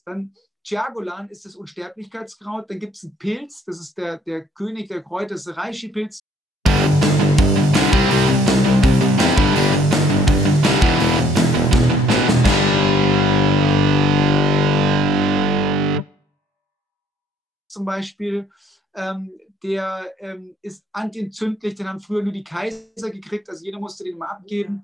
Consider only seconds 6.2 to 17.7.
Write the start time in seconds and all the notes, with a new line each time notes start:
6.66 G1 G2 D3 G3, kick, open hi-hat
6.84 G2 D3
7.01 G1 G2 D3, snare, open hi-hat
7.20 G1 G2 D3
7.38 G2 D3, kick, open hi-hat
7.58 G2 D3
7.74 C2 G2 D3 G3, snare, open hi-hat
7.93 C2 C3 G3 C4, kick
8.11 C2 C3 G3 C4, open hi-hat
8.29 C3 G3
8.47 C2 C3 G3, snare, open hi-hat
8.66 C2 C3 G3
8.84 C3 G3, kick, open hi-hat
9.01 C3 G3
9.18 E2 C3 G3 C4, snare, open hi-hat
9.37 G1 G2 D3 G3, kick
9.56 G1 G2 D3 G3, open hi-hat
9.75 G2 D3
9.92 G1 G2 D3, snare, open hi-hat
10.09 G1 G2 D3
10.27 G2 D3, kick, open hi-hat
10.45 G2 D3
10.64 C2 G2 D3 G3, snare, open hi-hat
10.82 E1 E2 B2 E3, kick
11.00 E1 E2 B2 E3, open hi-hat
11.18 E2 B2
11.36 E1 E2 B2, snare, open hi-hat
11.55 E1 E2 B2
11.73 E2 B2, kick, snare
11.92 E2 B2
12.09 A1 E2 B2 E3, snare
12.27 E1 E2 B2, snare
12.45 G1 G2 D3, kick, snare, crash
12.49 G3